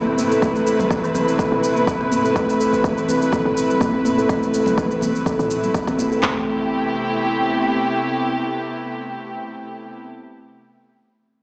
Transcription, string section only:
0.00 6.19 C3 medium
0.00 6.19 A3 medium
0.00 6.19 E4 medium
0.00 6.22 B4 medium
6.23 10.03 C3 medium
6.23 10.03 A3 medium
6.23 10.03 B3 medium
6.23 10.03 E4 medium
6.23 10.03 G4 medium

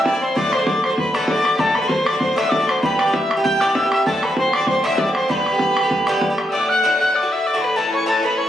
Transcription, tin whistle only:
0.22 0.35 C6 medium
0.36 0.53 D6 loud
0.52 0.68 C6 medium
0.66 0.85 D6 medium
0.84 0.97 C6 medium
0.99 1.17 B5 medium
1.15 1.28 A5 medium
1.29 1.61 D6 medium
1.59 1.76 A5 loud
1.75 1.89 B5 medium
1.88 2.08 C6 loud
2.06 2.17 D6 loud
2.17 2.34 C6 medium
2.36 2.51 E6 medium
2.49 2.68 D6 medium
2.67 2.81 C6 medium
2.81 3.01 B5 medium
2.99 3.15 D6 medium
3.14 3.30 E6 loud
3.44 3.62 G6 loud
3.60 3.77 D6 loud
3.75 3.91 E6 loud
3.92 4.04 E6 loud
4.05 4.25 A5 loud
4.24 4.37 B5 medium
4.38 4.56 C6 loud
4.54 4.69 D6 loud
4.68 4.87 C6 loud
4.85 5.01 E6 loud
5.00 5.15 D6 medium
5.16 5.32 C6 medium
5.30 6.22 B5 loud
6.48 6.54 E6 medium
6.53 6.70 D6 medium
6.69 6.99 F#6 medium
7.00 7.17 F#6 medium
7.16 7.34 D6 medium
7.32 7.48 E6 medium
7.46 7.58 D6 medium
7.56 7.62 C#6 medium
7.61 7.77 B5 medium
7.76 7.92 A5 medium
7.94 8.06 C#6 medium
8.08 8.23 A5 medium
8.24 8.39 B5 medium
8.38 8.49 C#6 loud

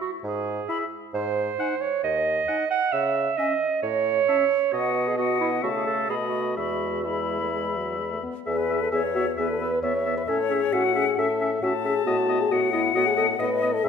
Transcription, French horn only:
0.69 0.85 E4 soft
1.59 1.75 D#4 soft
2.49 2.65 D#4 soft
3.38 3.54 C#4 soft
4.29 4.45 C#4 soft
4.73 5.15 B3 soft
5.18 5.63 B3 soft
5.64 6.09 A3 soft
6.09 6.58 A3 soft
6.56 7.04 G#3 soft
7.04 7.38 G#3 soft
7.41 7.46 A3 soft
7.52 7.78 G#3 soft
7.76 8.00 F#3 soft
7.99 8.14 G#3 soft
8.12 8.22 A3 soft
8.23 8.34 B3 soft
8.47 8.83 G#4 medium
8.81 8.92 A4 medium
8.92 9.02 G#4 medium
9.15 9.25 F#4 medium
9.38 9.49 G#4 medium
9.50 9.60 A4 medium
9.60 9.82 B4 medium
9.83 10.16 C#5 medium
10.18 10.22 B4 medium
10.28 10.52 A4 medium
10.50 10.74 G#4 medium
10.73 10.95 F#4 medium
10.96 11.17 G#4 medium
11.19 11.62 A4 medium
11.63 11.73 F#4 medium
11.85 12.06 G#4 medium
12.07 12.43 F#4 medium
12.41 12.53 G#4 medium
12.51 12.72 F#4 medium
12.73 12.96 E4 medium
12.95 13.08 F#4 medium
13.07 13.17 G#4 medium
13.17 13.27 A4 medium
13.39 13.75 B4 medium
13.74 13.85 A4 medium
13.83 13.88 G#4 medium

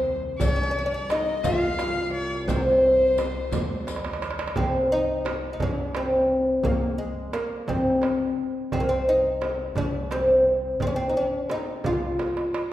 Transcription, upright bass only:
0.00 0.36 D#2 medium
0.40 1.40 C2 medium
1.44 1.77 D#2 medium
2.48 3.48 C2 medium
3.52 4.52 D#2 medium
4.57 5.56 C2 medium
5.60 6.60 C2 medium
6.64 6.97 C2 medium
7.68 8.01 C2 medium
8.73 9.73 C2 medium
9.76 10.77 C2 medium
10.80 11.13 C2 medium
11.85 12.18 C2 medium

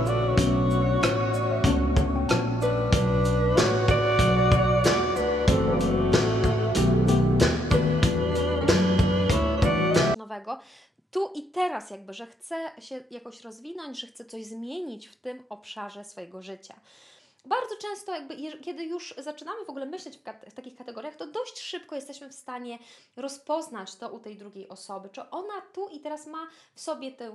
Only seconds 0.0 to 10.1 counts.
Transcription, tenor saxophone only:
0.07 0.26 F#4 medium
0.26 2.30 F#4 medium
2.62 2.91 D4 medium
2.93 3.58 D4 medium
3.56 3.88 F#4 medium
3.88 4.80 F#4 medium
4.83 5.17 F#4 medium
5.16 5.47 D4 medium
5.48 5.75 C4 medium
5.73 5.81 G3 soft
5.80 7.08 A3 medium
7.71 8.57 D4 medium
8.61 8.68 C#4 medium
8.66 9.33 D4 medium
9.32 9.57 E4 medium
9.58 9.66 E4 medium
9.64 9.90 F#4 medium
9.90 9.98 F#4 medium
9.96 10.14 G4 medium

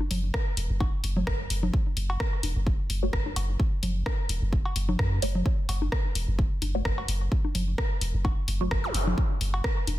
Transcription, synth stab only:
1.17 1.22 A3 medium
1.17 1.22 F#4 medium
1.17 1.22 C#5 medium
3.03 3.08 A3 medium
3.03 3.08 F#4 medium
3.03 3.08 C#5 medium
5.22 5.30 A3 medium
5.22 5.30 F#4 medium
5.22 5.30 C#5 medium
6.75 6.81 A3 medium
6.75 6.81 F#4 medium
6.75 6.81 C#5 medium
8.61 8.67 A3 medium
8.61 8.67 F#4 medium
8.61 8.67 C#5 medium

